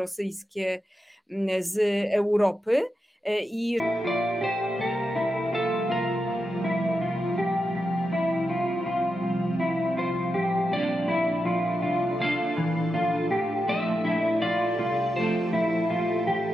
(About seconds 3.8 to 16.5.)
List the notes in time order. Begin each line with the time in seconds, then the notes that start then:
Already playing: A#1 A#3 E4 G4 A4 E5
4.04 A#1 F4 D5
4.41 A#1 G4 C5
4.78 C2 C3 F3 G3 A#4
5.15 C2 E4
5.33 A4
5.53 F4 A4
5.90 C2 F4 A#4
6.27 C2
6.64 C2 E4
7.01 C2 F4
7.38 A#1 G4
7.75 C2 C4
8.12 C2 E4
8.49 F4
8.86 C2 F4
9.23 C2
9.60 C2 E4
9.97 C2 F4 C5
10.34 A1 G4
10.70 A#1 A#2 D3 A#3 D4 A4 D5
10.75 F4 A4
11.08 A#1 E4
11.45 A#1 F4
11.82 C2 F4
12.19 D3 A#3 D4 F5
12.23 A4
12.57 A#1 E3
12.93 A#1 F4
13.30 A1 G4
13.66 A#1 A#2 F3 A3 C4 E4 G4 A4 E5
14.04 A#1 C4 E4 A4
14.08 A3
14.25 D5
14.42 A#1 F4 D5
14.79 C2 F4
15.16 F3 A3 C4 E4 C5
15.21 A4
15.53 A#1 E4
15.90 A#1 F4
16.27 A1 G4